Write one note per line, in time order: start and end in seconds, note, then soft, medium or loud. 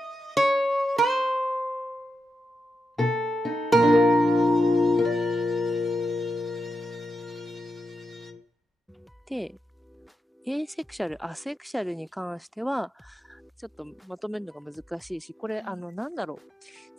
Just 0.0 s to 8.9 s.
0.00 0.36 D#5 medium
0.37 0.98 C#5 medium
0.98 2.93 C5 medium
2.98 3.67 B2 medium
2.98 3.70 A4 medium
3.45 3.69 D#4 medium
3.72 8.33 A#2 medium
3.72 8.29 A#4 medium
3.77 8.35 F3 medium
3.82 4.98 D4 medium
3.88 5.05 F4 medium
3.92 4.99 A#4 medium
4.99 8.33 A#4 medium
5.05 8.36 D5 medium